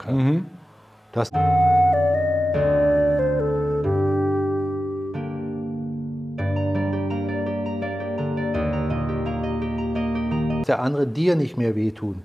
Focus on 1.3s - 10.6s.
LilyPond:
<<
  \new Staff \with { instrumentName = "Flute" } { \time 6/8 \key g \minor \tempo 4. = 54 fis''8. d''16 dis''8 d''8. c''16 a'8 | g'4. r4. | r2. | r2. | }
  \new Staff \with { instrumentName = "Harp" } { \time 6/8 \key g \minor r2. | r2. | d''16 bes''16 d''16 g'16 bes''16 d''16 g'16 bes''16 d''16 g'16 bes''16 d''16 | ees''16 bes''16 ees''16 g'16 bes''16 ees''16 g'16 bes''16 ees''16 g'16 bes''16 ees''16 | }
  \new Staff \with { instrumentName = "Harp" } { \clef bass \time 6/8 \key g \minor <fis, dis c' a'>4. <d, d c' fis'>4. | g,4. <d bes g'>4. | g,8 g8 bes4 bes8 d8 | ees,8 bes,8 bes4 bes8 ees8 | }
>>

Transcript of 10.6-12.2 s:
der andere dir nicht mehr wehtun